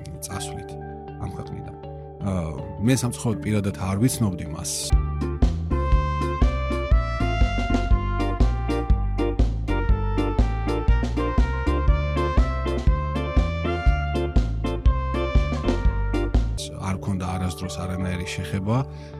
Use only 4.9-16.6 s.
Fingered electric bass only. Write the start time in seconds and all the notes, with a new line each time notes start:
4.92 D2
5.42 E2
5.71 C#2
5.92 D2
6.42 C2
6.91 A#1
7.20 A1
7.41 G1
7.69 F#1
7.91 G1
8.41 A#1
8.90 G1
9.39 A1
9.68 F#1
9.89 G1
10.39 A1
10.88 A#1
11.38 C2
11.67 C#2
11.88 D2
12.37 C2
12.87 D2
13.37 E2
13.86 D2
14.36 A1
14.86 C2
15.35 D2
15.65 F#1
15.85 G1
16.34 A1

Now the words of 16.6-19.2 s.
არ ქონდა არასდროს არანაირი შეხება